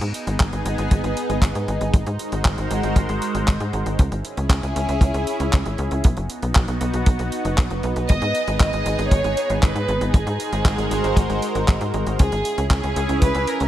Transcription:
Already playing: B3 D#4 G#4
0.01 G#2, closed hi-hat
0.14 closed hi-hat
0.27 G#1, closed hi-hat
0.40 G#1, kick, clap, closed hi-hat
0.53 G#1, closed hi-hat
0.66 G#1, closed hi-hat
0.78 G#1, closed hi-hat
0.91 G#1, kick, closed hi-hat
1.04 G#1, closed hi-hat
1.17 closed hi-hat
1.29 G#1, closed hi-hat
1.42 G#1, kick, clap, closed hi-hat
1.55 G#2, closed hi-hat
1.68 G#1, closed hi-hat
1.81 G#1, closed hi-hat
1.94 G#1 G#3 F#4 A#4 C5, kick, closed hi-hat
2.07 G#2, closed hi-hat
2.19 closed hi-hat
2.32 G#1, closed hi-hat
2.45 G#1, kick, clap, closed hi-hat
2.58 G#1, closed hi-hat
2.71 G#1, closed hi-hat
2.83 G#1, closed hi-hat
2.96 G#1, kick, closed hi-hat
3.09 G#1, closed hi-hat
3.22 closed hi-hat
3.35 G#1, closed hi-hat
3.48 G#1, kick, clap, closed hi-hat
3.60 G#2, closed hi-hat
3.73 G#1, closed hi-hat
3.86 G#1, closed hi-hat
3.99 C#2 C#4 E4 G#4, kick, closed hi-hat
4.12 G#1, closed hi-hat
4.25 closed hi-hat
4.37 C#2, closed hi-hat
4.49 C#2, kick, clap, closed hi-hat
4.63 C#2, closed hi-hat
4.76 C#2, closed hi-hat
4.89 C#2, closed hi-hat
5.01 C#2, kick, closed hi-hat
5.14 C#2, closed hi-hat
5.27 closed hi-hat
5.40 C#2, closed hi-hat
5.53 C#2, kick, clap, closed hi-hat
5.66 G#1, closed hi-hat
5.78 C#2, closed hi-hat
5.91 C#2, closed hi-hat
6.04 B1 B3 D#4 F#4, kick, closed hi-hat
6.17 F#1, closed hi-hat
6.30 closed hi-hat
6.42 B1, closed hi-hat
6.55 B1, kick, clap, closed hi-hat
6.68 B1, closed hi-hat
6.81 B1, closed hi-hat
6.94 B1, closed hi-hat
7.06 B1, kick, closed hi-hat
7.19 B1, closed hi-hat
7.32 closed hi-hat
7.45 F#1, closed hi-hat
7.58 B1, kick, clap, closed hi-hat
7.71 F#1, closed hi-hat
7.83 B1, closed hi-hat
7.96 B1, closed hi-hat
8.09 G#1 G#4 D#5, kick, closed hi-hat
8.22 G#2, closed hi-hat
8.35 closed hi-hat
8.48 G#1, closed hi-hat
8.60 G#1 D#5, kick, clap, closed hi-hat
8.73 G#1, closed hi-hat
8.86 G#1, closed hi-hat
8.99 G#1, closed hi-hat
9.11 G#1 C#5, kick, closed hi-hat
9.24 G#1, closed hi-hat
9.37 closed hi-hat
9.50 G#1, closed hi-hat
9.63 G#1 B4, kick, clap, closed hi-hat
9.75 G#2, closed hi-hat
9.88 G#1, closed hi-hat
10.01 G#1, closed hi-hat
10.14 G#1 G#3 F#4 G#4 A#4 C5, kick, closed hi-hat
10.27 G#2, closed hi-hat
10.40 closed hi-hat
10.52 G#1, closed hi-hat
10.65 G#1, kick, clap, closed hi-hat
10.78 G#1, closed hi-hat
10.91 G#1, closed hi-hat
11.04 G#1, closed hi-hat
11.16 G#1, kick, closed hi-hat
11.29 G#1, closed hi-hat
11.42 closed hi-hat
11.55 G#1, closed hi-hat
11.68 G#1, kick, clap, closed hi-hat
11.81 G#2, closed hi-hat
11.94 G#1, closed hi-hat
12.07 G#1, closed hi-hat
12.19 C#2 C#4 E4 G#4, kick, closed hi-hat, riser
12.32 G#1, closed hi-hat
12.45 closed hi-hat
12.58 C#2, closed hi-hat
12.70 C#2 G#4, kick, clap, closed hi-hat
12.84 C#2, closed hi-hat
12.96 C#2, closed hi-hat
13.09 C#2, closed hi-hat
13.22 C#2 B4, kick, closed hi-hat
13.35 C#2, closed hi-hat
13.47 A#4, closed hi-hat
13.60 C#2, closed hi-hat

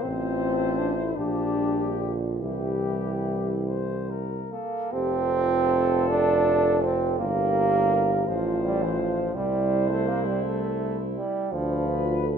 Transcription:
0.03 A1 A3 C4 F4 C5
0.78 D4
0.98 E4
1.16 A#1 F3 D4 F4 G4
1.56 G3
1.98 D3
2.39 C2 E3 G3 E4 G4
3.67 C5
4.09 A#4
4.52 A#3 A4
4.92 F1 C4 F4 G4 A4
5.31 F4
5.69 A4
6.08 D4 A4
6.83 C4
7.19 G1 A#3 E4 G4 A#4
8.27 A1 F3 F4 C5
8.64 G3
8.83 E3
8.99 F3
9.34 C2 G3 E4 C5
9.90 A3
10.07 A#3
10.26 G3
10.44 A3
11.17 G3
11.52 D2 F3 D4 F4 B4
11.87 F4
12.21 A4

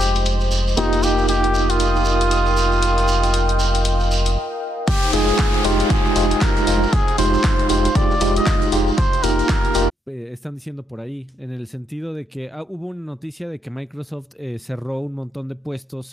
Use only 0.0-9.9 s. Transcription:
Already playing: F1 G#3 D#4 F4 G4 C5 D#5
0.01 shekere
0.15 closed hi-hat, shekere
0.25 closed hi-hat, shekere
0.40 shekere
0.51 shekere
0.67 shekere
0.77 F1 A#3 D#4 F4 G4 A#4 D#5 F5 G5 D#6, closed hi-hat, shekere
0.93 closed hi-hat, shekere
1.03 G4, shekere
1.18 shekere
1.28 G4, closed hi-hat, shekere
1.44 closed hi-hat
1.54 shekere
1.69 F4, closed hi-hat, shekere
1.80 closed hi-hat, shekere
1.96 shekere
2.05 shekere
2.21 closed hi-hat, shekere
2.31 closed hi-hat, shekere
2.46 shekere
2.57 shekere
2.72 shekere
2.82 closed hi-hat, shekere
2.98 closed hi-hat, shekere
3.08 shekere
3.24 closed hi-hat, shekere
3.33 closed hi-hat, shekere
3.49 closed hi-hat
3.59 shekere
3.75 closed hi-hat, shekere
3.85 closed hi-hat, shekere
4.00 shekere
4.11 shekere
4.26 closed hi-hat, shekere
4.88 D#4 G4 C5 G5, kick, closed hi-hat, crash, downlifter, shekere
5.03 closed hi-hat, shekere
5.13 F1 G#3 D#4 F4 G#4, closed hi-hat, open hi-hat, shekere
5.28 closed hi-hat, shekere
5.39 kick, snare, clap, closed hi-hat, shekere
5.54 closed hi-hat
5.64 F1 G#3 D#4 F4 G4, closed hi-hat, open hi-hat, shekere
5.80 closed hi-hat, shekere
5.90 G#3 D#4 F4 G4 G#4, kick, closed hi-hat, shekere
6.05 shekere
6.16 F1 G#3 D#4 F4 G4, closed hi-hat, open hi-hat, shekere
6.30 closed hi-hat, shekere
6.41 A#4, kick, snare, clap, closed hi-hat, shekere
6.57 closed hi-hat, shekere
6.67 F1 G#3 D#4 F4 G#4, closed hi-hat, open hi-hat, shekere
6.83 shekere
6.93 G#4 F5, kick, closed hi-hat, shekere
7.08 closed hi-hat, shekere
7.18 F1 G#3 D#4 F4 G4 C5, closed hi-hat, open hi-hat, shekere
7.34 shekere
7.44 kick, snare, clap, closed hi-hat
7.59 closed hi-hat
7.69 F1 G#3 D#4 F4 G4 C5, closed hi-hat, open hi-hat, shekere
7.85 closed hi-hat, shekere
7.95 G#3 D#4 F4 G4 D5, kick, closed hi-hat, shekere
8.11 shekere
8.21 F1 G#3 D#4 F4 G4, closed hi-hat, open hi-hat, shekere
8.36 D#5, closed hi-hat, shekere
8.46 kick, snare, clap, closed hi-hat, shekere
8.62 closed hi-hat, shekere
8.72 F1 G#3 D#4 F4 G4, closed hi-hat, open hi-hat, shekere
8.87 shekere
8.98 C5 F5 G5 A#5, kick, closed hi-hat, shekere
9.13 closed hi-hat, shekere
9.23 F1 A#3 D#4 F4 G4 A#4, closed hi-hat, open hi-hat, shekere
9.39 closed hi-hat, shekere
9.49 kick, snare, clap, closed hi-hat
9.65 closed hi-hat
9.75 F1 A#3 D#4 F4 G4, closed hi-hat, open hi-hat, shekere

